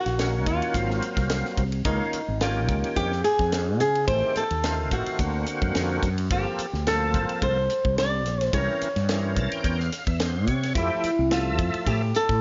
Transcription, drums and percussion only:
0.06 snare soft
0.06 ride medium
0.19 snare medium
0.19 hi-hat pedal medium
0.19 ride medium
0.46 kick medium
0.46 hi-hat pedal medium
0.46 ride medium
0.62 ride medium
0.74 kick medium
0.74 hi-hat pedal medium
0.74 ride medium
0.90 snare soft
1.02 hi-hat pedal medium
1.02 ride medium
1.17 kick medium
1.17 snare soft
1.17 ride medium
1.29 snare loud
1.29 hi-hat pedal medium
1.29 ride medium
1.45 snare soft
1.57 kick medium
1.57 hi-hat pedal medium
1.57 ride medium
1.72 ride medium
1.85 kick loud
1.85 hi-hat pedal medium
1.85 ride medium
2.13 hi-hat pedal medium
2.13 ride medium
2.41 snare loud
2.41 hi-hat pedal medium
2.41 ride medium
2.68 kick medium
2.68 hi-hat pedal medium
2.68 ride medium
2.84 ride medium
2.96 kick medium
2.96 hi-hat pedal medium
2.96 ride medium
3.12 snare soft
3.24 snare soft
3.24 hi-hat pedal medium
3.24 ride medium
3.39 kick medium
3.39 snare soft
3.52 snare loud
3.52 hi-hat pedal medium
3.52 ride medium
3.80 snare soft
3.80 hi-hat pedal medium
3.80 ride medium
3.95 ride medium
4.08 kick loud
4.08 hi-hat pedal medium
4.08 ride medium
4.36 hi-hat pedal medium
4.36 ride medium
4.50 ride medium
4.63 snare loud
4.63 hi-hat pedal medium
4.63 ride medium
4.91 kick medium
4.91 hi-hat pedal medium
4.91 ride medium
5.06 ride medium
5.19 kick medium
5.19 hi-hat pedal medium
5.19 ride medium
5.46 hi-hat pedal medium
5.46 ride medium
5.62 kick medium
5.62 ride medium
5.75 snare medium
5.75 hi-hat pedal medium
5.75 ride medium
6.03 kick medium
6.03 hi-hat pedal medium
6.03 ride medium
6.18 ride medium
6.31 kick loud
6.31 hi-hat pedal medium
6.31 ride medium
6.59 hi-hat pedal medium
6.59 ride medium
6.74 snare soft
6.87 snare medium
6.87 hi-hat pedal medium
6.87 ride medium
7.14 kick medium
7.14 hi-hat pedal medium
7.14 ride medium
7.29 ride medium
7.42 kick medium
7.42 hi-hat pedal medium
7.42 ride medium
7.70 hi-hat pedal medium
7.70 ride medium
7.85 kick medium
7.98 snare loud
7.98 hi-hat pedal medium
7.98 ride medium
8.26 snare soft
8.26 hi-hat pedal medium
8.26 ride medium
8.41 snare soft
8.41 ride medium
8.53 kick loud
8.53 hi-hat pedal medium
8.53 ride medium
8.81 hi-hat pedal medium
8.81 ride medium
8.96 snare soft
8.96 ride medium
9.09 snare loud
9.09 hi-hat pedal medium
9.09 ride medium
9.36 kick medium
9.36 hi-hat pedal medium
9.36 ride medium
9.52 ride medium
9.64 kick medium
9.64 hi-hat pedal medium
9.64 ride medium
9.80 snare soft
9.92 snare soft
9.92 hi-hat pedal medium
9.92 ride medium
10.07 kick medium
10.07 ride medium
10.20 snare loud
10.20 hi-hat pedal medium
10.20 ride medium
10.48 kick medium
10.48 hi-hat pedal medium
10.48 ride medium
10.63 snare soft
10.63 ride medium
10.75 kick loud
10.75 hi-hat pedal medium
10.75 ride medium
11.04 hi-hat pedal medium
11.04 ride medium
11.31 snare loud
11.31 hi-hat pedal medium
11.31 ride medium
11.59 kick medium
11.59 hi-hat pedal medium
11.59 ride medium
11.74 ride medium
11.86 kick medium
11.86 hi-hat pedal medium
11.86 ride medium
12.14 snare soft
12.14 hi-hat pedal medium
12.14 ride medium
12.29 kick medium
12.29 snare soft

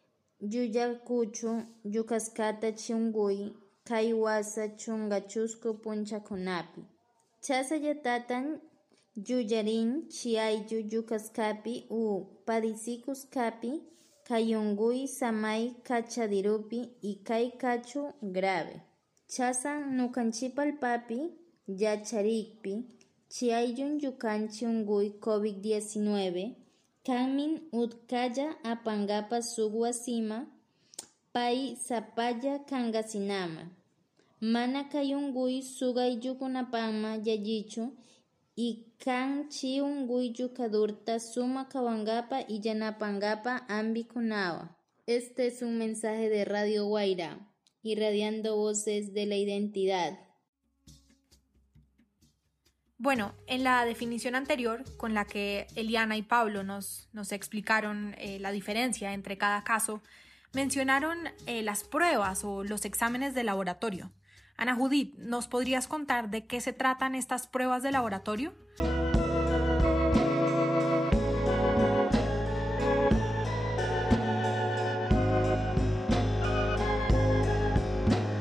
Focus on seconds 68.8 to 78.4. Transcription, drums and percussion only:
68.81 snare soft
68.81 ride soft
69.14 kick loud
69.14 ride medium
69.47 ride soft
69.80 kick medium
69.80 ride medium
70.13 snare loud
70.13 ride medium
70.47 ride medium
70.80 ride medium
71.12 kick loud
71.12 ride medium
71.46 ride medium
71.79 ride medium
72.12 snare loud
72.12 ride medium
72.45 ride medium
72.79 snare soft
72.79 ride medium
73.11 kick loud
73.11 ride medium
73.44 ride medium
73.78 ride medium
74.10 snare loud
74.10 ride medium
74.44 ride medium
74.77 ride medium
75.11 kick loud
75.11 ride medium
75.44 ride medium
75.77 kick medium
75.77 ride medium
76.10 snare loud
76.10 ride medium
76.43 ride medium
76.77 snare soft
76.77 ride medium
77.09 kick loud
77.09 ride medium
77.43 ride medium
77.76 kick medium
77.76 ride medium
78.09 snare loud
78.09 ride medium

